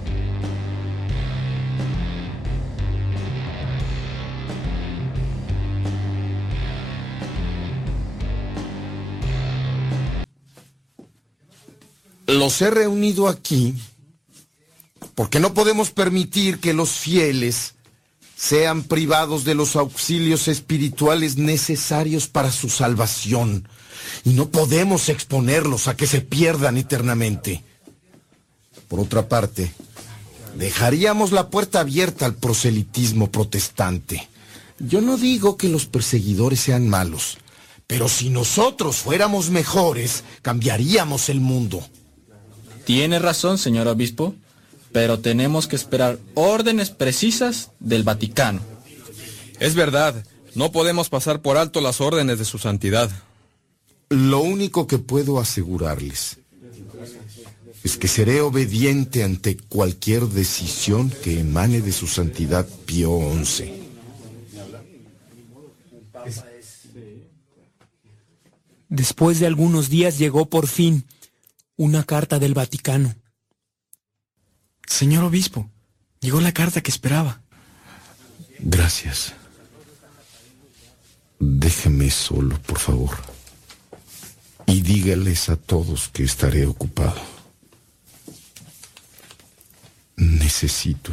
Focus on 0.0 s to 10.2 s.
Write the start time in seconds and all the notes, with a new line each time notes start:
0.05 G1 G2, kick
0.41 snare, open hi-hat
1.09 C1 C2, kick, open hi-hat
1.77 snare, open hi-hat
1.94 F1 F2, kick
2.28 C1 C2
2.45 C1 C2, kick, open hi-hat
2.79 G1 G2, kick
3.12 G1 G2, snare
3.29 C1 C2
3.46 F#1 F#2, mid tom
3.62 C1 C2, floor tom
3.79 C1 C2, kick, crash
4.47 snare, open hi-hat
4.64 F1 F2, kick
4.97 C1 C2
5.15 C1 C2, kick, open hi-hat
5.48 G1 G2, kick
5.83 snare, open hi-hat
6.51 C1 C2, kick, open hi-hat
7.20 snare, open hi-hat
7.36 F1 F2, kick
7.68 C1 C2
7.86 C1 C2, kick, open hi-hat
8.20 G1 G2, kick
8.55 snare, open hi-hat
9.21 C1 C2, kick, crash
9.89 snare, open hi-hat
10.06 F1 F2, kick